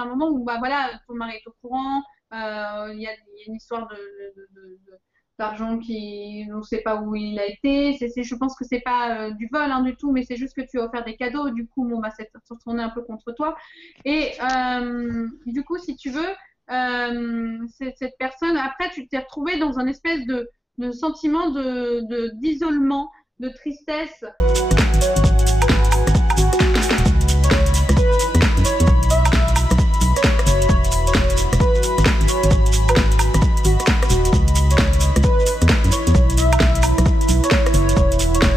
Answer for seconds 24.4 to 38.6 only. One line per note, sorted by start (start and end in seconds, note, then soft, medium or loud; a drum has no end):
24.40 27.80 F#4 medium
24.40 24.71 B4 loud
24.40 25.24 E5 loud
24.40 27.07 F#5 medium
24.40 27.80 G#5 medium
24.48 shekere soft
24.55 open hi-hat loud
24.55 shekere medium
24.71 24.77 G#1 loud
24.71 cross-stick soft
24.71 closed hi-hat medium
24.71 shekere soft
24.78 kick loud
24.78 snare loud
24.78 shekere medium
24.94 24.99 G#1 medium
24.94 closed hi-hat soft
24.94 shekere soft
25.01 25.11 C#5 medium
25.01 open hi-hat loud
25.01 shekere medium
25.16 25.22 G#1 medium
25.16 25.21 C#5 medium
25.16 closed hi-hat medium
25.16 shekere soft
25.24 25.67 G#1 loud
25.24 kick loud
25.24 shekere soft
25.39 closed hi-hat medium
25.39 shekere soft
25.47 open hi-hat loud
25.47 shekere medium
25.53 27.80 B4 medium
25.62 25.80 B4 medium
25.62 28.87 D#5 medium
25.62 closed hi-hat medium
25.62 high woodblock medium
25.62 shekere soft
25.69 26.02 G#1 medium
25.69 kick loud
25.69 snare loud
25.69 shekere soft
25.85 closed hi-hat medium
25.85 shekere soft
25.92 open hi-hat loud
25.92 high woodblock medium
25.92 shekere medium
26.07 26.13 G#1 loud
26.07 cross-stick medium
26.07 closed hi-hat medium
26.07 shekere soft
26.15 kick loud
26.15 shekere soft
26.29 closed hi-hat soft
26.29 high woodblock medium
26.29 shekere soft
26.37 26.49 G#1 medium
26.37 26.50 F#4 medium
26.37 open hi-hat loud
26.37 shekere medium
26.53 26.57 F#4 medium
26.53 cross-stick soft
26.53 closed hi-hat medium
26.53 shekere soft
26.60 26.70 F#4 medium
26.60 kick loud
26.60 snare medium
26.60 shekere medium
26.75 snare medium
26.75 closed hi-hat soft
26.75 shekere soft
26.82 26.93 F#4 medium
26.82 open hi-hat loud
26.82 shekere loud
26.91 snare loud
26.98 27.04 D#1 medium
26.98 27.03 F#4 medium
26.98 closed hi-hat medium
26.98 shekere soft
27.06 27.48 C#2 loud
27.06 29.62 E4 loud
27.06 38.56 B5 medium
27.06 kick loud
27.06 shekere medium
27.21 29.62 C#5 medium
27.21 closed hi-hat soft
27.21 shekere soft
27.28 open hi-hat loud
27.28 shekere medium
27.44 27.62 C#5 medium
27.44 29.54 B5 medium
27.44 closed hi-hat medium
27.44 shekere soft
27.51 27.84 C#2 medium
27.51 kick loud
27.51 snare loud
27.51 shekere medium
27.66 closed hi-hat medium
27.66 shekere soft
27.74 open hi-hat loud
27.74 shekere medium
27.89 27.95 C#2 loud
27.89 cross-stick medium
27.89 closed hi-hat medium
27.89 shekere soft
27.97 28.35 B4 medium
27.97 kick loud
27.97 shekere soft
28.12 shekere soft
28.19 open hi-hat loud
28.19 shekere medium
28.34 28.40 E2 loud
28.34 cross-stick soft
28.34 closed hi-hat medium
28.34 shekere soft
28.42 kick loud
28.42 snare loud
28.42 shekere medium
28.57 28.63 F#2 medium
28.57 closed hi-hat soft
28.57 shekere soft
28.65 28.74 C#5 medium
28.65 open hi-hat loud
28.65 shekere medium
28.80 28.86 E2 medium
28.80 28.85 C#5 medium
28.80 closed hi-hat medium
28.80 shekere soft
28.87 29.30 B1 loud
28.87 35.07 F#4 medium
28.87 kick loud
28.87 shekere medium
29.03 closed hi-hat medium
29.03 shekere soft
29.10 31.44 B4 medium
29.10 29.22 E5 loud
29.10 open hi-hat loud
29.10 shekere loud
29.25 29.44 E5 loud
29.25 closed hi-hat medium
29.25 high woodblock medium
29.25 shekere soft
29.33 29.65 B1 medium
29.33 kick loud
29.33 snare loud
29.33 shekere medium
29.39 32.51 E5 medium
29.47 closed hi-hat medium
29.47 shekere soft
29.56 open hi-hat loud
29.56 high woodblock medium
29.56 shekere loud
29.70 29.77 B1 loud
29.70 cross-stick medium
29.70 closed hi-hat medium
29.70 shekere soft
29.78 kick loud
29.78 shekere medium
29.94 closed hi-hat soft
29.94 shekere soft
30.01 30.13 B1 medium
30.01 open hi-hat loud
30.01 shekere loud
30.16 30.21 C#5 medium
30.16 cross-stick soft
30.16 closed hi-hat medium
30.16 shekere soft
30.24 30.34 C#5 medium
30.24 kick loud
30.24 snare loud
30.24 shekere medium
30.39 cross-stick medium
30.39 closed hi-hat soft
30.39 shekere soft
30.46 30.66 F#1 loud
30.46 30.75 C#5 loud
30.46 open hi-hat loud
30.46 shekere loud
30.61 closed hi-hat medium
30.61 shekere soft
30.69 31.12 E1 loud
30.69 kick loud
30.69 shekere medium
30.84 closed hi-hat medium
30.84 shekere soft
30.91 35.07 G#5 medium
30.91 open hi-hat loud
30.91 shekere loud
31.07 31.25 C#5 loud
31.07 closed hi-hat medium
31.07 shekere soft
31.14 31.47 E1 medium
31.14 kick loud
31.14 snare loud
31.14 shekere medium
31.30 closed hi-hat medium
31.30 shekere soft
31.37 open hi-hat loud
31.37 shekere medium
31.52 31.58 E1 loud
31.52 cross-stick medium
31.52 closed hi-hat medium
31.52 shekere soft
31.60 31.98 B4 medium
31.60 kick loud
31.60 shekere medium
31.75 shekere soft
31.83 open hi-hat loud
31.83 shekere loud
31.98 32.04 G#1 loud
31.98 cross-stick soft
31.98 closed hi-hat medium
31.98 shekere soft
32.06 kick loud
32.06 snare loud
32.06 shekere medium
32.21 32.27 G#1 medium
32.21 closed hi-hat soft
32.21 shekere soft
32.28 32.38 C#5 medium
32.28 open hi-hat loud
32.28 shekere medium
32.43 32.49 G#1 medium
32.43 32.48 C#5 medium
32.43 closed hi-hat medium
32.43 shekere soft
32.51 32.94 G#1 loud
32.51 kick loud
32.51 shekere medium
32.63 36.89 D#5 medium
32.63 closed hi-hat medium
32.63 shekere soft
32.70 35.07 B4 medium
32.70 open hi-hat loud
32.70 shekere medium
32.88 33.07 B4 medium
32.88 closed hi-hat medium
32.88 high woodblock medium
32.88 shekere soft
32.96 33.29 G#1 medium
32.96 kick loud
32.96 snare loud
32.96 shekere medium
33.11 closed hi-hat medium
33.11 shekere soft
33.19 open hi-hat loud
33.19 high woodblock medium
33.19 shekere medium
33.34 33.40 G#1 loud
33.34 cross-stick medium
33.34 closed hi-hat medium
33.34 shekere soft
33.42 kick loud
33.42 shekere medium
33.57 closed hi-hat soft
33.57 shekere soft
33.64 33.77 G#1 medium
33.64 33.77 F#4 medium
33.64 open hi-hat loud
33.64 shekere medium
33.80 33.85 F#4 loud
33.80 cross-stick soft
33.80 closed hi-hat medium
33.80 shekere soft
33.86 33.97 F#4 medium
33.86 kick loud
33.86 snare loud
33.86 shekere medium
34.02 cross-stick medium
34.02 closed hi-hat soft
34.02 shekere soft
34.10 34.30 D#1 loud
34.10 34.20 F#4 medium
34.10 open hi-hat loud
34.10 shekere loud
34.25 34.30 F#4 medium
34.25 closed hi-hat medium
34.25 shekere soft
34.33 34.76 C#2 loud
34.33 38.56 E4 loud
34.33 kick loud
34.33 shekere medium
34.47 36.89 B5 medium
34.47 closed hi-hat medium
34.47 shekere soft
34.56 open hi-hat loud
34.56 shekere medium
34.66 36.89 C#5 medium
34.70 34.89 C#5 medium
34.70 closed hi-hat medium
34.70 shekere soft
34.78 35.11 C#2 medium
34.78 kick loud
34.78 snare loud
34.78 shekere soft
34.93 closed hi-hat medium
34.93 shekere soft
35.00 open hi-hat loud
35.00 shekere medium
35.16 35.22 C#2 loud
35.16 cross-stick medium
35.16 closed hi-hat medium
35.16 shekere soft
35.23 35.62 B4 medium
35.23 kick loud
35.23 shekere medium
35.39 shekere soft
35.46 open hi-hat loud
35.46 shekere medium
35.61 35.68 E2 medium
35.61 cross-stick soft
35.61 closed hi-hat medium
35.61 shekere soft
35.69 kick loud
35.69 snare loud
35.69 shekere medium
35.84 35.90 F#2 medium
35.84 closed hi-hat soft
35.84 shekere soft
35.92 36.02 C#5 medium
35.92 open hi-hat loud
35.92 shekere loud
36.07 36.13 E2 medium
36.07 36.12 C#5 medium
36.07 closed hi-hat medium
36.07 shekere soft
36.15 36.58 B1 loud
36.15 kick loud
36.15 shekere medium
36.29 38.56 B4 medium
36.29 closed hi-hat medium
36.29 shekere soft
36.34 36.50 E5 loud
36.34 37.97 A5 medium
36.34 open hi-hat loud
36.34 shekere medium
36.52 36.71 E5 medium
36.52 closed hi-hat medium
36.52 high woodblock medium
36.52 shekere soft
36.60 36.93 B1 medium
36.60 kick loud
36.60 snare loud
36.60 shekere soft
36.75 closed hi-hat medium
36.75 shekere soft
36.82 38.56 F#5 loud
36.82 open hi-hat loud
36.82 high woodblock medium
36.82 shekere medium
36.98 37.04 B1 loud
36.98 cross-stick medium
36.98 closed hi-hat medium
36.98 shekere soft
37.05 kick loud
37.05 shekere soft
37.21 closed hi-hat soft
37.21 shekere soft
37.29 37.40 B1 medium
37.29 open hi-hat loud
37.29 shekere loud
37.44 37.48 C#5 loud
37.44 cross-stick soft
37.44 closed hi-hat medium
37.44 shekere soft
37.51 37.61 C#5 medium
37.51 kick loud
37.51 snare loud
37.51 shekere medium
37.66 cross-stick medium
37.66 closed hi-hat soft
37.66 shekere soft
37.74 37.93 F#1 loud
37.74 38.03 C#5 loud
37.74 open hi-hat loud
37.74 shekere medium
37.89 closed hi-hat medium
37.89 shekere soft
37.96 38.39 E1 loud
37.96 kick loud
37.96 shekere medium
38.12 closed hi-hat medium
38.12 shekere soft
38.19 open hi-hat loud
38.19 shekere medium
38.34 38.53 C#5 loud
38.34 closed hi-hat medium
38.34 shekere soft
38.42 38.56 E1 medium
38.42 kick loud
38.42 snare loud
38.42 shekere medium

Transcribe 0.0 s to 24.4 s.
un moment où bah voilà, ton mari est au courant, euh, il y, a, une histoire de, d'argent qui on ne sait pas où il a été. C'est, je pense que c'est pas du vol hein, du tout, mais c'est juste que tu as offert des cadeaux. Du coup, bon, bah, c'est retourné un peu contre toi. Et du coup, si tu veux, euh, cette personne, après, tu t'es retrouvé dans un espèce de, de sentiment de d'isolement, de, tristesse.